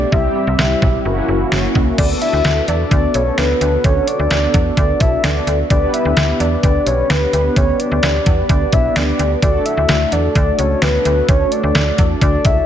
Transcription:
0.00 0.14 D5 medium
0.12 0.29 C2 loud
0.12 1.03 G3 medium
0.12 1.03 C4 medium
0.12 1.03 E4 medium
0.12 1.03 G4 medium
0.12 0.35 E5 loud
0.12 kick loud
0.35 1.24 E5 medium
0.47 0.55 C2 loud
0.59 0.75 C2 loud
0.59 snare loud
0.82 0.98 B1 loud
0.82 kick loud
1.05 1.22 F#1 loud
1.05 1.96 A#3 medium
1.05 1.97 C#4 medium
1.05 1.96 E4 medium
1.05 1.97 F#4 medium
1.28 1.45 F#1 loud
1.52 1.68 F#1 loud
1.52 snare loud
1.75 1.92 C#2 medium
1.75 kick medium
1.98 2.15 D2 loud
1.98 5.66 D4 medium
1.98 5.66 A4 medium
1.98 2.09 D5 loud
1.98 kick loud
1.98 closed hi-hat medium
1.98 crash medium
2.22 2.65 E5 loud
2.22 closed hi-hat medium
2.33 2.41 D2 medium
2.45 2.61 D2 loud
2.45 snare loud
2.45 closed hi-hat medium
2.68 2.84 E2 loud
2.68 2.90 D5 loud
2.68 closed hi-hat medium
2.91 3.08 D2 loud
2.91 3.16 D5 loud
2.91 kick medium
2.91 closed hi-hat medium
3.14 3.31 B1 medium
3.14 3.40 C#5 loud
3.14 closed hi-hat medium
3.38 3.54 D2 loud
3.38 3.61 B4 loud
3.38 snare loud
3.38 closed hi-hat medium
3.61 3.77 D2 loud
3.61 3.86 B4 medium
3.61 closed hi-hat medium
3.84 4.01 D2 loud
3.84 4.09 C#5 loud
3.84 kick loud
3.84 closed hi-hat medium
4.07 4.77 D5 loud
4.07 closed hi-hat medium
4.19 4.27 D2 loud
4.31 4.47 D2 loud
4.31 snare loud
4.31 closed hi-hat medium
4.54 4.70 E2 loud
4.54 kick medium
4.54 closed hi-hat medium
4.77 4.94 D2 loud
4.77 5.02 D5 loud
4.77 kick medium
4.77 closed hi-hat medium
5.00 5.17 B1 medium
5.00 5.25 E5 loud
5.00 kick loud
5.00 closed hi-hat medium
5.24 5.40 D2 loud
5.24 5.59 D5 loud
5.24 snare loud
5.24 closed hi-hat medium
5.47 5.63 D2 loud
5.47 closed hi-hat medium
5.70 5.87 D2 loud
5.70 9.38 B3 medium
5.70 9.38 D4 medium
5.70 9.38 G4 medium
5.70 9.38 B4 medium
5.70 5.95 D5 loud
5.70 kick loud
5.70 closed hi-hat medium
5.94 6.42 E5 loud
5.94 closed hi-hat medium
6.05 6.13 D2 loud
6.17 6.33 D2 loud
6.17 snare loud
6.17 closed hi-hat medium
6.40 6.56 E2 medium
6.40 6.63 D5 loud
6.40 closed hi-hat medium
6.63 6.80 D2 loud
6.63 6.88 D5 loud
6.63 kick medium
6.63 closed hi-hat medium
6.87 7.03 B1 medium
6.87 7.12 C#5 medium
6.87 closed hi-hat medium
7.10 7.26 D2 loud
7.10 7.33 B4 medium
7.10 snare loud
7.10 closed hi-hat medium
7.33 7.49 D2 loud
7.33 7.58 B4 medium
7.33 closed hi-hat medium
7.56 7.73 D2 loud
7.56 7.82 C#5 loud
7.56 kick loud
7.56 closed hi-hat medium
7.80 8.50 D5 loud
7.80 closed hi-hat medium
7.92 8.00 D2 loud
8.03 8.19 D2 loud
8.03 snare loud
8.03 closed hi-hat medium
8.26 8.43 E2 medium
8.26 kick loud
8.26 closed hi-hat medium
8.49 8.66 D2 loud
8.49 8.75 D5 loud
8.49 kick medium
8.49 closed hi-hat medium
8.72 8.89 B1 medium
8.72 8.98 E5 loud
8.72 kick loud
8.72 closed hi-hat medium
8.96 9.12 D2 loud
8.96 9.31 D5 loud
8.96 snare loud
8.96 closed hi-hat medium
9.19 9.36 D2 loud
9.19 closed hi-hat medium
9.42 9.59 D2 loud
9.42 12.65 A3 medium
9.42 12.65 D4 medium
9.42 12.65 F#4 medium
9.42 12.65 A4 medium
9.42 9.67 D5 loud
9.42 kick loud
9.42 closed hi-hat medium
9.66 10.14 E5 loud
9.66 closed hi-hat medium
9.77 9.86 D2 loud
9.89 10.05 D2 loud
9.89 snare loud
9.89 closed hi-hat medium
10.12 10.29 E2 medium
10.12 10.35 D5 medium
10.12 closed hi-hat medium
10.35 10.52 D2 loud
10.35 10.60 D5 loud
10.35 kick medium
10.35 closed hi-hat medium
10.59 10.75 C#2 medium
10.59 10.84 C#5 medium
10.59 closed hi-hat medium
10.82 10.98 D2 loud
10.82 11.05 B4 medium
10.82 snare loud
10.82 closed hi-hat medium
11.05 11.22 D2 loud
11.05 11.30 B4 medium
11.05 closed hi-hat medium
11.29 11.45 D2 loud
11.29 11.53 C#5 loud
11.29 kick loud
11.29 closed hi-hat medium
11.52 12.21 D5 loud
11.52 closed hi-hat medium
11.63 11.72 D2 medium
11.75 11.91 D2 loud
11.75 snare loud
11.75 closed hi-hat medium
11.98 12.15 E2 loud
11.98 kick loud
11.98 closed hi-hat medium
12.21 12.38 D2 loud
12.21 12.47 D5 loud
12.21 kick medium
12.21 closed hi-hat medium
12.45 12.61 C#2 medium
12.45 12.65 E5 loud
12.45 kick loud
12.45 closed hi-hat medium

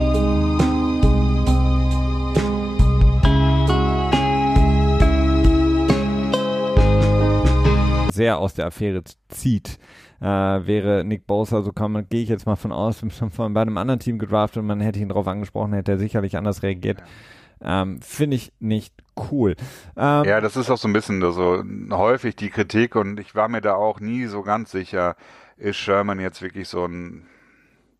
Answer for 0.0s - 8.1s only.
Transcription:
0.00 0.37 C2 medium
0.00 3.19 C3 medium
0.00 2.31 D#4 medium
0.00 3.19 G#4 medium
0.00 3.20 D#5 medium
0.00 3.20 C6 medium
0.00 3.19 D#6 medium
0.14 1.02 G#3 soft
0.14 closed hi-hat soft
0.37 0.99 D#2 medium
0.59 1.45 C4 soft
0.59 snare medium
0.59 closed hi-hat medium
1.03 1.44 C2 medium
1.03 2.34 G#3 soft
1.03 kick medium
1.03 closed hi-hat medium
1.46 2.75 C2 medium
1.46 3.19 C4 soft
1.46 closed hi-hat medium
1.91 closed hi-hat soft
2.35 3.21 G#3 soft
2.35 snare medium
2.35 closed hi-hat medium
2.79 3.21 C2 medium
2.79 kick medium
2.79 closed hi-hat medium
3.01 kick medium
3.23 4.52 C#2 medium
3.23 3.67 C#3 medium
3.23 4.11 C#3 medium
3.23 3.68 G#3 medium
3.23 3.68 C#4 medium
3.23 3.68 E4 medium
3.23 3.65 E4 medium
3.23 8.10 G#4 medium
3.23 3.66 G#4 medium
3.23 6.73 E5 medium
3.23 6.73 G#5 medium
3.23 6.73 E6 medium
3.23 kick loud
3.23 closed hi-hat medium
3.67 4.54 G#3 soft
3.67 4.11 C#4 soft
3.67 4.12 E4 soft
3.67 4.13 F#4 medium
3.67 4.12 G#4 soft
3.67 closed hi-hat medium
4.11 4.56 C#3 medium
4.11 4.99 C#3 soft
4.11 4.56 G#3 medium
4.11 4.56 C#4 medium
4.11 4.55 E4 medium
4.11 5.03 G#4 medium
4.11 4.54 G#4 medium
4.11 snare medium
4.11 closed hi-hat medium
4.55 4.97 C#2 medium
4.55 5.87 G#3 soft
4.55 4.99 C#4 soft
4.55 5.00 E4 soft
4.55 5.00 G#4 medium
4.55 kick medium
4.55 closed hi-hat medium
4.99 6.29 C#2 medium
4.99 6.73 C#3 medium
4.99 5.44 G#3 medium
4.99 5.44 C#4 medium
4.99 5.44 E4 medium
4.99 5.92 E4 medium
4.99 5.42 G#4 medium
4.99 kick medium
4.99 closed hi-hat medium
5.44 5.88 C#4 soft
5.44 5.88 E4 soft
5.44 5.88 G#4 medium
5.44 kick medium
5.44 closed hi-hat medium
5.88 6.76 C#3 medium
5.88 6.74 G#3 soft
5.88 6.77 G#3 medium
5.88 6.77 C#4 medium
5.88 6.77 E4 medium
5.88 6.78 G#4 medium
5.88 6.02 C#5 medium
5.88 snare medium
5.88 closed hi-hat medium
6.33 8.10 C5 medium
6.33 closed hi-hat medium
6.76 7.39 G#1 medium
6.76 7.21 G#2 medium
6.76 7.21 D#3 medium
6.76 7.64 G#3 medium
6.76 7.21 G#3 medium
6.76 7.21 C4 medium
6.76 7.20 D#4 medium
6.76 7.19 G#4 medium
6.76 8.10 D#5 medium
6.76 8.10 C6 medium
6.76 8.10 D#6 medium
6.76 kick medium
6.76 snare soft
7.01 snare soft
7.20 7.64 G#3 soft
7.20 7.64 C4 soft
7.20 8.08 D#4 medium
7.20 7.65 D#4 soft
7.20 7.65 G#4 soft
7.43 8.09 C2 medium
7.43 snare soft
7.64 8.09 G#2 medium
7.64 8.09 D#3 medium
7.64 8.09 G#3 loud
7.64 8.10 G#3 soft
7.64 8.09 C4 medium
7.64 8.08 D#4 medium
7.64 8.07 G#4 medium
7.64 high tom medium

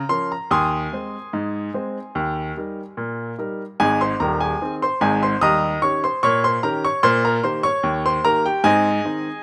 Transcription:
0.09 0.32 F3 medium
0.09 0.33 C#4 medium
0.09 0.33 A#4 medium
0.09 0.30 C6 loud
0.32 0.52 A#5 medium
0.51 0.86 D#2 loud
0.51 3.35 G#5 medium
0.51 3.35 C6 medium
0.51 2.81 D#6 loud
0.93 1.15 G#3 soft
0.93 1.16 C4 soft
0.93 1.16 C5 medium
1.33 1.68 G#2 medium
1.74 1.97 G#3 medium
1.74 1.97 C4 medium
1.74 1.97 C5 medium
2.15 2.50 D#2 loud
2.57 2.79 G3 medium
2.57 2.80 D#4 soft
2.57 2.80 A#4 soft
2.97 3.32 A#2 medium
3.38 3.61 G3 medium
3.38 3.61 D#4 soft
3.38 3.62 A#4 medium
3.80 4.12 G#1 loud
3.80 4.12 G#2 loud
3.80 3.99 G#4 medium
3.80 4.00 G#5 loud
4.01 4.20 C5 medium
4.01 4.21 C6 loud
4.20 4.53 D#1 medium
4.20 4.52 D#2 medium
4.20 4.40 A#4 medium
4.20 4.40 A#5 medium
4.41 4.60 G#4 medium
4.41 4.73 G#5 medium
4.61 4.84 D#3 medium
4.61 4.84 C4 medium
4.61 4.83 G#4 medium
4.82 5.01 C5 medium
4.82 5.02 C6 loud
5.01 5.34 G#1 loud
5.01 5.33 G#2 loud
5.01 5.20 G#4 medium
5.01 5.21 G#5 loud
5.23 5.41 C5 medium
5.23 5.42 C6 medium
5.41 5.76 D#2 loud
5.41 5.65 G3 medium
5.41 5.80 D#5 medium
5.41 5.80 A#5 loud
5.41 5.80 D#6 loud
5.82 6.04 D#3 medium
5.82 6.05 C#4 medium
5.82 6.05 G4 medium
5.82 6.01 C#5 medium
5.82 6.02 C#6 loud
6.04 6.22 C5 medium
6.04 6.23 C6 medium
6.23 6.57 A#2 loud
6.23 6.42 C#5 loud
6.23 6.43 C#6 loud
6.44 6.63 C5 medium
6.44 6.63 C6 loud
6.63 6.85 D#3 medium
6.63 6.85 C#4 medium
6.63 6.86 G4 medium
6.63 6.82 A#4 medium
6.63 6.83 A#5 loud
6.85 7.03 C#5 medium
6.85 7.04 C#6 loud
7.03 7.37 A#2 loud
7.03 7.23 C5 medium
7.03 7.23 C6 loud
7.25 7.43 A#4 medium
7.25 7.44 A#5 loud
7.43 7.66 D#3 medium
7.43 7.66 A#3 medium
7.43 7.66 G4 medium
7.43 7.63 C5 medium
7.43 7.64 C6 medium
7.63 8.02 C#5 medium
7.63 8.02 C#6 loud
7.83 8.18 D#2 loud
8.06 8.24 C5 medium
8.06 8.25 C6 loud
8.25 8.47 D#3 medium
8.25 8.47 A#3 medium
8.25 8.45 G4 medium
8.25 8.43 A#4 loud
8.25 8.44 A#5 loud
8.46 8.64 G4 medium
8.46 8.65 G5 loud
8.64 8.98 G#2 loud
8.64 8.88 C4 medium
8.64 9.42 G#4 medium
8.64 9.42 D#5 medium
8.64 9.42 G#5 loud
9.05 9.27 D#3 medium
9.05 9.27 C4 medium
9.05 9.28 D#4 medium

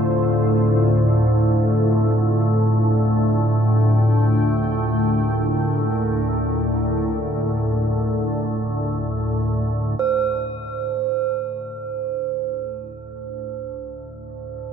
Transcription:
0.00 9.97 D2 medium
0.00 9.99 A2 medium
0.00 10.02 D3 medium
0.00 10.02 F4 medium
0.00 4.85 C5 medium
0.00 9.98 C5 medium
0.00 2.67 F5 medium
2.36 10.02 G5 medium
4.52 10.00 A#4 medium
9.98 14.72 D2 medium
9.98 14.72 A2 medium
9.98 14.72 C5 medium

